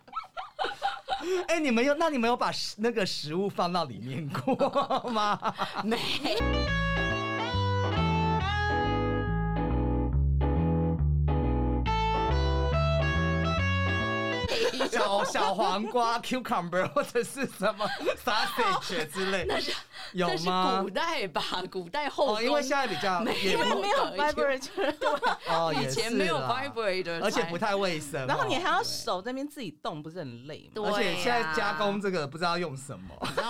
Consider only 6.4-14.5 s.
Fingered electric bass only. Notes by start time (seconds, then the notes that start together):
Already playing: B1
6.67 A1
7.10 A2
7.54 G2
7.96 E2
8.40 E1
8.84 G#1
9.27 A1
9.70 B1
10.12 C#2
10.56 E2
10.99 D2
11.42 B1
11.86 A1
12.28 C#2
12.72 D2
13.14 E2
13.57 F#2
14.00 A2
14.43 G2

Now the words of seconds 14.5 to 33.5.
小小黄瓜、 cucumber 或者是什么 sausage 之类，有这是吗古？代吧？古代后哦，因为现在比较没也不因为没有 vibrator，哦，以前没有啦 vibrator，而且不太卫生哦。然后你还要手这边自己动，不是很累吗？对而且现在啊加工这个不知道用什么，